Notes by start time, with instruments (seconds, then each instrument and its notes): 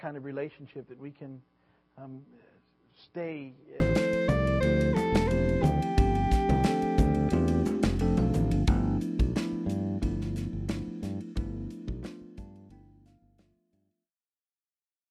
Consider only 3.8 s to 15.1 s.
Already playing: tine electric piano G4, soprano saxophone C5
3.80 fingered electric bass A1, snare
3.95 tine electric piano F3 A3 C4 E4 A4, snare, ride
4.13 muted fingered electric bass stroke, ride
4.28 fingered electric bass C2, soprano saxophone D5, hi-hat pedal, low conga
4.47 ride
4.61 fingered electric bass D2, tine electric piano F3 A3 E4, soprano saxophone C5, ride
4.65 tine electric piano C4 G4
4.81 ride
4.94 soprano saxophone A4, muted fingered electric bass stroke, hi-hat pedal, high conga
5.12 fingered electric bass E1, snare, ride, high conga
5.28 tine electric piano F3 A3 C4 E4 G4, soprano saxophone C5, ride
5.49 ride
5.62 fingered electric bass D2, soprano saxophone G4, hi-hat pedal, low conga
5.82 ride
5.97 fingered electric bass G1, tine electric piano F3 A3 C4 D4 G4, kick, ride
6.15 ride
6.31 kick, snare, hi-hat pedal
6.49 fingered electric bass C2, ride, high conga, low conga
6.64 tine electric piano F3 A3 C4 D4 A4, snare, ride
6.82 muted fingered electric bass stroke, ride
6.98 fingered electric bass D2, kick, hi-hat pedal, low conga
7.14 ride
7.30 fingered electric bass E2, tine electric piano A3 C4 D4 F4 G4, ride, high conga
7.48 ride
7.65 muted fingered electric bass stroke, hi-hat pedal, high conga
7.83 fingered electric bass F1, snare, ride, high conga
7.99 tine electric piano F3 A3 C4 D4 A4 G5, ride
8.17 fingered electric bass B1, tine electric piano F5, ride, high conga
8.33 fingered electric bass A1, hi-hat pedal, low conga
8.51 fingered electric bass G1, ride
8.67 fingered electric bass G1, tine electric piano F3 A3 B3 D4 E4, kick, ride
9.01 hi-hat pedal, ride
9.19 fingered electric bass B1, kick, ride
9.36 tine electric piano F3 A3 B3 D4 E4, snare, ride
9.52 muted fingered electric bass stroke
9.66 fingered electric bass G2, hi-hat pedal, ride
10.02 fingered electric bass G1, tine electric piano F3 A3 B3 D4 E4, kick, ride
10.21 snare
10.36 snare, hi-hat pedal, ride
10.53 fingered electric bass G1
10.68 tine electric piano F3 A3 B3 D4 E4, snare, ride
10.87 muted fingered electric bass stroke
11.03 fingered electric bass G2, snare, hi-hat pedal, ride
11.20 ride
11.36 fingered electric bass G1, tine electric piano F3 A3 B3 D4 E4, kick, ride
11.70 hi-hat pedal, ride
11.87 fingered electric bass B1, kick
12.03 tine electric piano F3 A3 B3 D4 F4, snare, ride
12.21 muted fingered electric bass stroke
12.37 fingered electric bass G2, tine electric piano A5, kick, hi-hat pedal, ride
12.56 ride
12.69 fingered electric bass G1, tine electric piano F3 A3 B3 D4 E4 G5, ride
13.06 tine electric piano F5, snare, hi-hat pedal, ride
13.22 fingered electric bass G1
13.38 tine electric piano F3 A3 B3 D4 F4 E5, snare, ride
13.56 muted fingered electric bass stroke
13.73 fingered electric bass G2, tine electric piano E5, hi-hat pedal, ride
13.91 ride